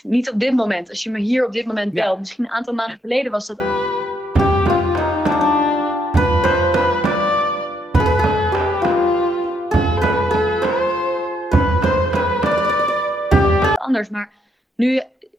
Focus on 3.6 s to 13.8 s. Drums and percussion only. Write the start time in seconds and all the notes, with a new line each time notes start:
4.35 tombak dum, frame drum
4.66 tombak tek, frame drum
4.95 tombak tek
5.25 tombak tek, frame drum
6.14 tombak dum, frame drum
6.45 tombak tek, frame drum
6.74 tombak tek, frame drum
7.04 tombak tek, frame drum
7.94 tombak dum, frame drum
8.24 tombak tek, frame drum
8.55 tombak tek
8.85 tombak tek, frame drum
9.14 tombak ka
9.44 tombak ka
9.74 tombak dum, frame drum
10.03 tombak tek, frame drum
10.34 frame drum
10.63 tombak tek, frame drum
11.53 frame drum, tombak dum
11.82 tombak tek, frame drum
12.13 tombak tek, frame drum
12.43 tombak tek, frame drum
13.32 frame drum, tombak dum
13.62 tombak tek, frame drum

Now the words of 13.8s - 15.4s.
anders, maar nu